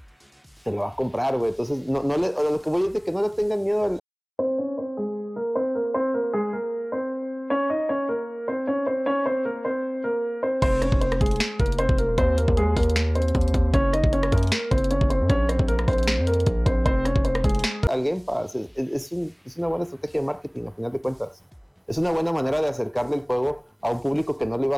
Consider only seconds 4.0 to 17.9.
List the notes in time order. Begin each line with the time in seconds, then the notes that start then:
4.39 C4 C5
4.58 C#4 C#5
4.78 C4 C5
4.97 G#3 G#4
5.36 A#3 A#4
5.55 C4 C5
5.75 A#3 A#4
5.94 C4 C5
6.14 A#3 A#4
6.33 G#3 G#4
6.53 A#3 A#4
6.92 C4 C5
7.50 C#4 C#5
7.70 D#4 D#5
7.89 C#4 C#5
8.09 A#3 A#4
8.48 C4 C5
8.67 C#4 C#5
8.87 C4 C5
9.06 C#4 C#5
9.26 C4 C5
9.45 A#3 A#4
9.65 C4 C5
10.04 A#3 A#4
10.43 C4 C5
10.62 F1 C4 C5, kick, closed hi-hat, crash
10.81 C#4 C#5, cross-stick, closed hi-hat
10.92 F1, kick
11.01 C4 C5, closed hi-hat
11.12 cross-stick, closed hi-hat
11.20 F1 G#3 G#4, kick, closed hi-hat
11.26 closed hi-hat
11.31 closed hi-hat
11.36 closed hi-hat
11.40 finger snap, snare, closed hi-hat
11.60 F1 A#3 A#4, kick, closed hi-hat
11.66 closed hi-hat
11.73 closed hi-hat
11.79 C4 C5, closed hi-hat
11.89 F1, kick
11.99 A#3 A#4, closed hi-hat
12.09 D#1
12.18 D#2 C4 C5, kick, closed hi-hat
12.37 A#3 A#4, closed hi-hat
12.48 D#2, kick
12.57 G#3 G#4, closed hi-hat
12.76 D#2 A#3 A#4, kick, closed hi-hat, open hi-hat
12.83 closed hi-hat
12.89 closed hi-hat
12.96 finger snap, snare, closed hi-hat
13.15 C4 C5, closed hi-hat
13.22 closed hi-hat
13.28 closed hi-hat
13.35 D#2, kick, closed hi-hat
13.41 closed hi-hat
13.48 closed hi-hat
13.54 D#2, kick, closed hi-hat
13.74 F#1 C#4 C#5, kick, closed hi-hat
13.93 D#4 D#5, cross-stick, closed hi-hat
14.04 F#1, kick
14.13 C#4 C#5, closed hi-hat
14.23 cross-stick, closed hi-hat
14.32 F#2 A#3 A#4, kick, closed hi-hat
14.37 closed hi-hat
14.43 closed hi-hat
14.47 closed hi-hat
14.52 finger snap, snare, closed hi-hat
14.71 F#1 C4 C5, kick, closed hi-hat
14.78 closed hi-hat
14.84 closed hi-hat
14.90 C#4 C#5, closed hi-hat
15.01 F#1, kick
15.10 C4 C5, closed hi-hat
15.20 F#2
15.29 A#1 C#4 C#5, kick, closed hi-hat
15.49 C4 C5, cross-stick, closed hi-hat
15.59 A#1, kick
15.68 A#3 A#4, closed hi-hat
15.79 cross-stick, closed hi-hat
15.88 A#1 C4 C5, kick, closed hi-hat, open hi-hat
15.93 closed hi-hat
15.98 closed hi-hat
16.03 closed hi-hat
16.08 finger snap, snare, closed hi-hat
16.18 F2
16.27 A#3 A#4, closed hi-hat
16.34 closed hi-hat
16.40 closed hi-hat
16.46 A#1, kick, closed hi-hat
16.66 A#1 C4 C5, kick, closed hi-hat
16.85 F1 C4 C5, kick, closed hi-hat
17.05 C#4 C#5, cross-stick, closed hi-hat
17.15 F1, kick
17.24 C4 C5, closed hi-hat
17.35 cross-stick, closed hi-hat
17.44 F1 G#3 G#4, kick, closed hi-hat
17.49 closed hi-hat
17.54 closed hi-hat
17.59 closed hi-hat
17.64 finger snap, snare, closed hi-hat
17.83 F1 A#3 A#4, kick, closed hi-hat